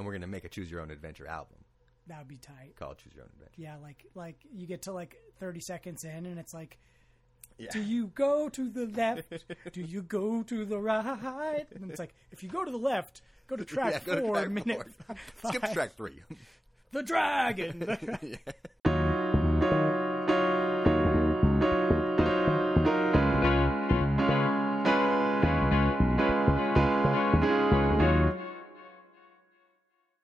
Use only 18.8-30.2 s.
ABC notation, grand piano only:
X:1
M:4/4
L:1/16
Q:"Swing 16ths" 1/4=105
K:Ebm
V:1 name="Grand piano"
[G,EFd]4 z [G,EFd]4 z [G,EFd]3 z [G,EFd]2- | [G,EFd]2 z [G,EFd]3 z [G,EF=cd]4 z [G,EFB]2 [A,DF_c]2- | [A,DFc]4 z [A,DFd]4 z [A,DFc]3 z [A,DFc]2- | [A,DFc]2 z [A,DFc]3 z [A,DFc]4 z [A,DEFA]3 z |
[G,EFd]2 z12 z2 |]